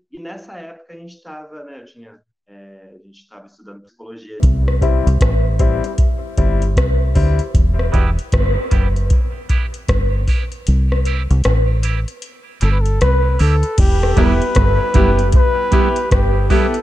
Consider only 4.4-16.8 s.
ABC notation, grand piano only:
X:1
M:4/4
L:1/16
Q:"Swing 16ths" 1/4=77
K:Em
V:1 name="Grand piano"
z2 [G,CE] z3 [G,CE] [CE] z2 [G,CE] z3 [G,CE] z | z16 | z16 | z2 [B,EG] z3 [B,EG] z3 [B,EG] z3 [B,EG] z |]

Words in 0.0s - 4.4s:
E nessa época a gente estava, né, eu tinha, é, a gente estava estudando psicologia